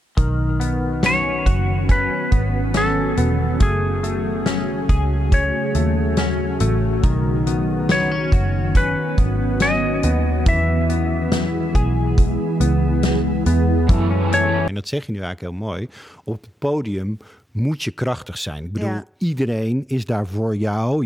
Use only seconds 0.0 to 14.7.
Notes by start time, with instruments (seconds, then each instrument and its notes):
0.17 picked electric bass B1, clean electric guitar D#3, ambient pad D#3 F#3 B3 C#4 F#4, kick, closed hi-hat
0.60 clean electric guitar B3, closed hi-hat
1.03 clean electric guitar C#4, electric slide guitar C#5, snare, closed hi-hat
1.46 picked electric bass F#1, clean electric guitar F#4, kick, closed hi-hat
1.89 clean electric guitar C#4, electric slide guitar B4, kick, closed hi-hat
2.32 picked electric bass G#1, clean electric guitar B3, kick, closed hi-hat
2.74 clean electric guitar C#4, electric slide guitar A4, snare, closed hi-hat
3.17 picked electric bass E1, clean electric guitar B3, closed hi-hat
3.60 picked electric bass F#1, ambient pad C#3 F#3 A3 G#4, clean electric guitar A3, electric slide guitar G#4, kick, closed hi-hat
4.03 clean electric guitar A3, closed hi-hat
4.46 clean electric guitar C#4, snare, closed hi-hat
4.89 picked electric bass C#2, clean electric guitar G#4, kick, closed hi-hat
5.32 clean electric guitar C#4, electric slide guitar C#5, kick, closed hi-hat
5.75 picked electric bass D#2, clean electric guitar A3, closed hi-hat
6.17 clean electric guitar C#4, snare, closed hi-hat
6.60 picked electric bass A1, clean electric guitar A3, closed hi-hat
7.02 picked electric bass B1, ambient pad D#3 B3 C#4, clean electric guitar D#3, kick, closed hi-hat
7.47 clean electric guitar B3, closed hi-hat
7.89 clean electric guitar B3, electric slide guitar C#5, snare, closed hi-hat
8.11 clean electric guitar C#4
8.32 picked electric bass F#1, clean electric guitar F#4, kick, closed hi-hat
8.75 clean electric guitar C#4, electric slide guitar B4, kick, closed hi-hat
9.18 picked electric bass G#1, clean electric guitar B3, kick, closed hi-hat
9.60 clean electric guitar C#4, electric slide guitar D#5, snare, closed hi-hat
10.03 picked electric bass D#2, clean electric guitar B3, closed hi-hat
10.46 picked electric bass E2, ambient pad E3 G#3 E4 G#4, clean electric guitar E3, electric slide guitar E5, kick, closed hi-hat
10.89 clean electric guitar B3, closed hi-hat
11.32 snare, closed hi-hat
11.75 picked electric bass B1, clean electric guitar G#4, kick, closed hi-hat
12.18 kick, closed hi-hat
12.60 picked electric bass C#2, clean electric guitar B3, closed hi-hat
13.03 snare, closed hi-hat
13.46 picked electric bass E2, clean electric guitar B3, closed hi-hat
13.87 overdriven electric guitar F#2 C#3 E3 A3 C#4 A4, picked electric bass F#2, clean electric guitar E3, ambient pad F#3 A3 C#4 E4 A4, kick, closed hi-hat
14.11 clean electric guitar C#4
14.31 clean electric guitar A3, overdriven electric guitar A3 C#4 A4, electric slide guitar C#5, closed hi-hat
14.35 overdriven electric guitar E3
14.54 clean electric guitar C#4